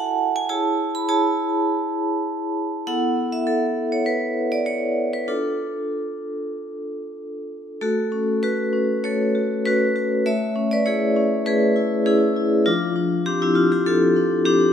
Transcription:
0.00 0.46 E4 medium
0.00 0.46 F#4 medium
0.00 0.46 A4 medium
0.00 0.52 E5 medium
0.00 0.52 F#5 loud
0.00 0.36 G#5 loud
0.00 0.49 A5 loud
0.36 0.50 G#5 loud
0.49 1.07 E4 medium
0.49 1.07 G#4 medium
0.49 1.07 C#5 medium
0.49 0.94 A5 loud
0.95 1.09 B5 loud
1.09 2.83 E4 medium
1.09 2.83 G#4 medium
1.09 2.83 C#5 medium
1.09 2.87 A5 loud
2.87 5.25 B3 medium
2.87 5.25 E4 medium
2.87 3.46 A4 medium
2.87 3.32 F#5 loud
3.32 3.47 E5 medium
3.47 3.91 A4 medium
3.92 4.07 C#5 medium
4.06 4.52 B4 medium
4.52 4.67 D5 medium
4.66 5.13 C#5 loud
5.13 5.29 B4 medium
5.28 7.76 D4 medium
5.28 7.76 F4 soft
5.28 7.17 A4 medium
7.81 9.00 A3 medium
7.81 8.39 F#4 medium
7.81 8.43 A4 loud
8.12 8.61 C#4 medium
8.43 9.00 F#4 medium
8.43 9.04 B4 loud
8.73 9.22 C#4 medium
9.04 10.22 A3 medium
9.04 9.62 A4 medium
9.04 9.65 C#5 loud
9.35 9.66 F#4 medium
9.65 10.14 C#4 medium
9.65 9.94 F#4 medium
9.65 10.26 B4 loud
9.96 10.26 F#4 medium
10.26 11.43 A3 medium
10.26 10.68 C#5 medium
10.26 10.71 E5 loud
10.56 11.04 C#4 medium
10.71 10.86 B4 medium
10.71 10.86 D5 loud
10.86 11.34 E4 medium
10.86 11.43 G#4 medium
10.86 11.46 C#5 loud
11.16 11.64 C#4 medium
11.46 12.62 A3 medium
11.46 12.03 G#4 medium
11.46 12.06 B4 loud
11.76 12.06 E4 medium
12.06 12.53 C#4 medium
12.06 12.35 E4 medium
12.06 12.65 G#4 loud
12.36 12.66 E4 medium
12.66 13.82 F3 medium
12.66 12.95 D4 medium
12.66 13.25 F4 loud
12.96 13.26 D4 medium
13.26 13.42 C4 medium
13.26 13.40 D4 medium
13.26 13.41 G4 loud
13.42 13.56 C4 medium
13.42 13.56 E4 medium
13.55 13.70 D4 medium
13.55 13.71 F4 loud
13.72 13.86 E4 medium
13.72 13.86 G4 loud
13.86 14.34 C4 medium
13.86 14.42 F4 medium
13.86 14.46 A4 loud
14.16 14.45 D4 medium
14.45 14.73 C4 medium
14.45 14.73 D4 medium
14.45 14.73 G4 loud

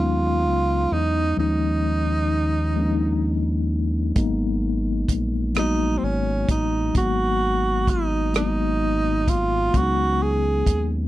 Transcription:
0.00 0.47 D#2 medium
0.00 1.39 F#3 medium
0.00 1.37 G#3 medium
0.00 1.39 B3 medium
0.00 1.39 C#4 medium
0.00 1.39 D#4 medium
0.00 0.94 F4 medium
0.45 0.87 C#2 medium
0.92 1.34 E2 medium
0.92 1.38 D#4 medium
1.36 4.13 D#2 medium
1.36 2.26 F3 medium
1.36 2.26 G#3 medium
1.36 2.27 A#3 medium
1.36 2.27 C#4 medium
1.36 3.67 D#4 medium
1.36 2.28 D#4 medium
2.76 3.66 F3 medium
2.76 3.66 G#3 medium
2.76 3.66 A#3 medium
2.76 3.67 C#4 medium
2.76 2.84 D4 medium
2.86 3.71 D#4 medium
4.14 5.05 G#1 loud
4.14 5.05 F#3 medium
4.14 5.05 G#3 medium
4.14 5.06 A#3 medium
4.14 5.06 B3 medium
4.14 5.07 D#4 medium
4.14 kick medium
4.14 closed hi-hat medium
5.08 5.98 A#1 medium
5.08 kick medium
5.08 closed hi-hat medium
5.54 6.44 F#3 medium
5.54 6.45 G#3 soft
5.54 6.45 A#3 soft
5.54 6.46 B3 soft
5.54 6.46 F#4 medium
5.54 cross-stick loud
5.54 closed hi-hat soft
5.59 5.99 D#4 medium
5.98 6.06 C4 medium
6.03 6.45 G#1 medium
6.03 6.50 C#4 medium
6.49 6.91 A1 medium
6.49 6.93 D#4 medium
6.49 kick medium
6.49 closed hi-hat medium
6.94 9.70 G#1 loud
6.94 7.84 F#3 medium
6.94 7.84 G#3 medium
6.94 7.85 A#3 medium
6.94 7.85 B3 medium
6.94 7.86 F#4 medium
6.94 7.91 F#4 medium
6.94 kick medium
6.94 closed hi-hat medium
7.87 8.36 D#4 medium
7.87 kick medium
7.87 closed hi-hat medium
8.33 9.23 F#3 medium
8.33 9.24 G#3 medium
8.33 9.24 A#3 soft
8.33 9.25 B3 medium
8.33 9.31 D#4 medium
8.33 9.25 D#4 medium
8.33 cross-stick loud
8.33 closed hi-hat medium
9.28 9.78 F4 medium
9.28 kick medium
9.28 closed hi-hat medium
9.73 10.63 C#2 medium
9.73 10.63 F#3 medium
9.73 10.63 G#3 medium
9.73 10.64 B3 medium
9.73 10.64 C#4 medium
9.73 9.82 D4 medium
9.73 10.24 F#4 loud
9.73 kick medium
9.73 closed hi-hat medium
9.83 10.68 D#4 medium
10.22 10.88 G#4 medium
10.66 11.08 D#2 medium
10.66 kick medium
10.66 closed hi-hat medium

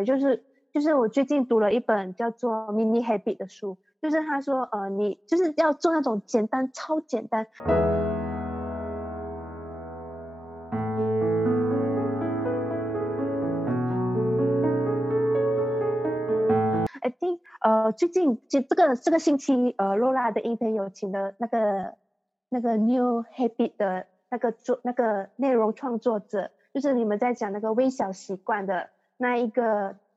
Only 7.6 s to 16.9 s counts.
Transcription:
7.60 7.74 A#4 medium
7.60 7.74 C#5 medium
7.60 7.75 D#5 medium
7.60 7.75 F5 medium
7.65 10.66 E2 soft
7.65 10.67 E3 soft
7.65 10.67 G#3 soft
7.65 10.68 B3 soft
7.65 9.70 E5 medium
7.69 10.68 D#4 soft
7.69 9.67 G#4 soft
7.69 9.67 B4 medium
10.72 13.61 A2 medium
10.97 11.36 A3 soft
11.21 11.60 E3 soft
11.45 11.85 B3 soft
11.71 12.10 C#4 soft
11.97 12.35 G#4 soft
12.21 12.60 E4 medium
12.45 12.84 B4 soft
12.71 13.09 E4 soft
12.94 13.32 G#4 soft
13.18 13.56 C#4 medium
13.42 13.65 E3 soft
13.67 16.46 B2 medium
13.90 14.28 F#3 soft
14.15 14.53 A3 soft
14.38 14.77 C#4 medium
14.63 15.01 D#4 medium
14.86 15.24 G#4 soft
15.10 15.48 A4 medium
15.35 15.72 C#5 medium
15.58 15.95 A4 medium
15.81 16.17 G#4 medium
16.05 16.41 D#4 medium
16.28 16.50 A3 medium
16.49 16.87 A2 medium
16.73 16.87 E3 medium

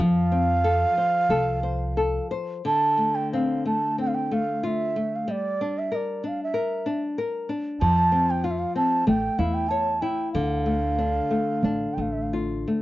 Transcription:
0.00 0.83 F2 loud
0.00 2.61 F3 medium
0.00 2.29 F5 loud
0.32 0.62 C4 soft
0.64 0.95 A4 medium
0.97 1.29 C5 soft
1.29 2.18 C2 medium
1.29 1.62 A4 medium
1.63 1.96 C5 medium
1.97 2.30 A4 medium
2.31 2.64 C5 soft
2.65 5.23 D3 medium
2.65 3.16 A5 loud
2.98 3.30 A3 soft
3.15 3.32 G5 medium
3.33 3.65 C4 soft
3.33 3.63 F5 medium
3.65 3.97 A3 soft
3.65 3.96 A5 medium
3.98 4.30 C4 soft
3.98 4.09 G5 loud
4.07 4.16 F5 medium
4.14 4.35 G5 medium
4.31 4.63 A3 soft
4.31 4.67 F5 medium
4.63 4.95 F4 medium
4.63 5.17 E5 medium
4.96 5.27 A3 soft
5.15 5.33 F5 medium
5.28 7.77 G3 medium
5.32 5.80 D5 medium
5.61 5.91 D4 soft
5.78 5.97 E5 medium
5.92 6.22 A#4 soft
5.92 6.29 D5 medium
6.24 6.54 D4 soft
6.24 6.41 F5 medium
6.44 7.00 E5 medium
6.54 6.85 A#4 medium
6.86 7.17 D4 medium
7.18 7.49 A#4 medium
7.49 7.80 D4 soft
7.81 8.63 F2 medium
7.81 9.03 F3 medium
7.81 8.31 A5 loud
8.12 8.43 C4 soft
8.30 8.46 G5 medium
8.44 8.75 F4 medium
8.44 8.52 F5 medium
8.51 8.60 E5 medium
8.59 8.76 F5 medium
8.75 9.06 C4 soft
8.75 9.05 A5 medium
9.07 9.27 A1 medium
9.07 10.30 A3 medium
9.07 9.41 G5 loud
9.38 10.01 E2 medium
9.38 9.70 E4 medium
9.38 9.55 F5 medium
9.54 9.70 G5 medium
9.69 10.02 C#5 medium
9.69 10.03 A5 loud
10.02 10.33 E4 medium
10.02 10.32 G5 medium
10.33 11.19 D2 medium
10.33 12.81 D3 medium
10.33 11.95 F5 medium
10.66 10.97 A3 soft
10.98 11.30 D4 medium
11.30 11.63 A3 soft
11.63 11.85 A1 medium
11.63 11.97 D4 medium
11.94 12.64 A1 medium
11.94 12.03 G5 medium
11.98 12.31 A3 soft
11.98 12.14 F5 medium
12.12 12.24 E5 medium
12.22 12.32 F5 medium
12.33 12.66 F4 soft
12.68 12.81 A3 soft

